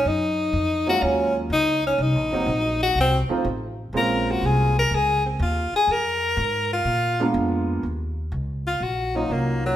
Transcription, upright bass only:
X:1
M:4/4
L:1/8
Q:"Swing" 1/4=123
K:Bbm
V:1 name="Upright bass" clef=bass
G,,2 F,,2 E,,2 D,,2 | (3C,, B,,, G,,, B,,,2 C,, z =A,,,2 | B,,,2 C,,2 D,,2 E,, z | F,,2 A,,2 B,,2 F,,2 |
E,,2 D,,2 B,,,2 C,,2 |]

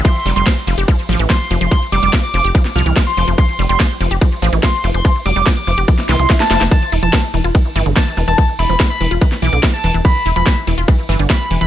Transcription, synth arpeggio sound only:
X:1
M:4/4
L:1/16
Q:1/4=144
K:Flyd
V:1 name="Synth arpeggio sound" clef=bass
F, z G, G, F, z F, G F, z F, E, F, z F, F, | F, z G, G, F, z F, G F, z F, E, F, z F, F, | F, z G, G, F, z F, G F, z F, E, F, z F, F, | F, z G, G, F, z F, G F, z E, F, F, z F, F, |
E, z E F, E, z E, F E, z E, D, E, z E, E, | E, z E F, E, z E, F E, z E, D, E, z E, E, | E, z E F, E, z E, F E, z E, D, E, z E, E, |]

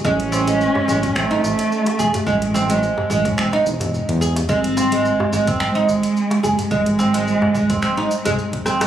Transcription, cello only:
X:1
M:4/4
L:1/16
Q:"Swing 16ths" 1/4=108
K:none
V:1 name="Cello" clef=bass
^C8 A,8 | ^G,3 ^F, G,8 z4 | ^B,6 z2 ^G,8 | ^G,12 z4 |]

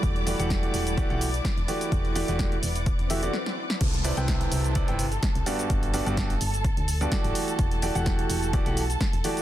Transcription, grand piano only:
X:1
M:4/4
L:1/16
Q:"Swing 16ths" 1/4=127
K:Em
V:1 name="Grand piano"
[E,A,FGd]2 [E,A,FGd] [E,A,FGf]4- [E,A,FGf] [E,A,FGd] [E,A,FGf] z4 [E,A,FGd]2- | [E,A,FGd]2 [E,A,FGd] [E,A,FGd]2 z4 z [E,A,FGe] [E,A,FGd] z4 | z2 [C,CEBd] [C,CEBg]4- [C,CEBg] [C,CEBd] [C,CEBg] z4 [G,,B,FGd]2- | [G,,B,FGd]2 [G,,B,FGd] [G,,B,FGd]2 z6 [G,,B,FGd] [E,A,FGd]4- |
[E,A,FGd]2 [E,A,FGd] [E,A,FGf]4- [E,A,FGf] [E,A,FGd] [E,A,FGf] z4 [E,A,FGd]2 |]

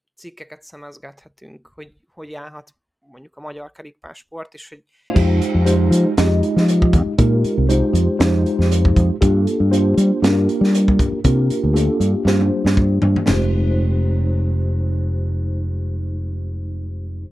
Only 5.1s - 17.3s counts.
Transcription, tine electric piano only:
X:1
M:4/4
L:1/8
Q:"Swing 16ths" 1/4=118
K:Fdor
V:1 name="Tine electric piano"
[A,EFGc]2 [A,EFGc]2 [A,EFGe]4 | [A,EFGB]2 [A,EFGc]2 [A,EFGc]4 | [B,DFG=A]2 [B,DFGc]2 [B,DFGB]4 | [B,DFGB]2 [B,DFG=A]2 [B,DFGc]4 |
[A,EFGc]8- | [A,EFGc]8 |]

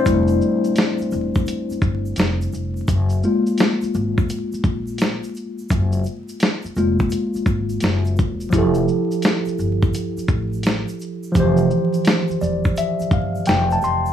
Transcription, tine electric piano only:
X:1
M:4/4
L:1/16
Q:"Swing 16ths" 1/4=85
K:F
V:1 name="Tine electric piano"
[Cc]12- [Cc]2 z2 | z16 | z16 | z16 |
z6 d2 e2 f2 g a c'2 |]
V:2 name="Tine electric piano"
[G,A,E]16 | z2 [_A,B,F]6 z8 | z6 [_A,B,F]8- [A,B,F]2 | [F,EGA]16 |
[E,F,Gc]16 |]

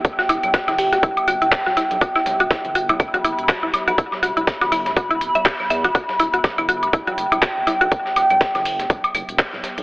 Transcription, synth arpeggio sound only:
X:1
M:4/4
L:1/16
Q:"Swing 16ths" 1/4=122
K:Em
V:1 name="Synth arpeggio sound"
z F E z F E z F E z F E z F E z | F E z F E z F E z F E z F E z F | E z F E z F E z F E z e G z e F | F z E F z E F z E F z E F z E F |
z16 |]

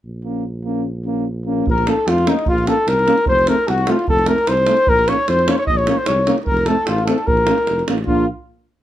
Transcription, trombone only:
X:1
M:2/4
L:1/8
Q:"Swing 16ths" 1/4=150
K:Bbm
V:1 name="Trombone"
z B, z B, | z B, z B, | z B, z B, | z B, z B, |
z =A, z A, | z =A, z A, | z B, z B, | z B, z B, |
z =A, z A, | z B, z B, | B, z3 |]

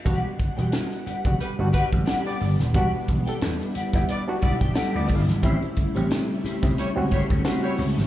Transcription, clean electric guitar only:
X:1
M:4/4
L:1/16
Q:"Swing 16ths" 1/4=89
K:Edor
V:1 name="Clean electric guitar"
[Gdf] z2 [Gdg] z2 [Gdf] [Gdf] z2 [Gdf] z [Gdf]2 z2 | [Gdf] z2 [Gdg] z2 [Gdf] [Gdf] z2 [Gdf] [Gdg] [Gdf]2 z2 | [CG^B] z2 [CGc] z2 [CGB] [CGB] z2 [CGB] [CGc] [CGB]2 z2 |]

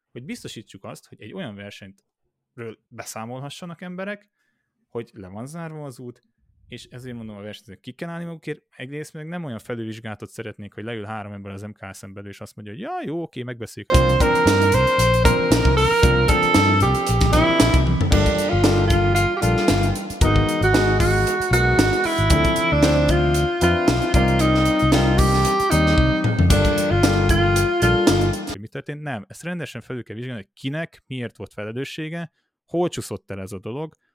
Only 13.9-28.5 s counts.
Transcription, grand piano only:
X:1
M:4/4
L:1/8
Q:"Swing 16ths" 1/4=115
K:Cmix
V:1 name="Grand piano"
[F,B,CDF] [F,B,CDB]3 z [F,B,CDB]2 z | [F,B,CDF] [F,B,CDA]3 z [F,B,CDG]2 z | [G,B,DFA] z [G,B,DFA]2 z [G,B,DFA]2 z | [_A,_C_E_GB] z [A,CEG_A]2 z [A,CEGB]2 z |
[F,CDEA] z [F,CDEc]2 z [F,CD=Be]2 [G,C_E_Bd]- | [G,C_EBd] z [G,CDEB]2 z [G,CEGd]2 z | [G,B,DFA] z [G,B,DFA]2 z [G,B,DFA]2 z |]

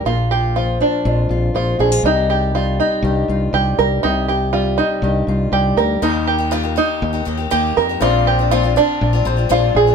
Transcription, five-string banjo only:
X:1
M:4/4
L:1/8
Q:1/4=121
K:Bb
V:1 name="Five-string banjo"
F G F D2 z F _A | E G F E2 z G B | E G F E2 z G B | E G F E2 z G B |
F G F D2 z F _A |]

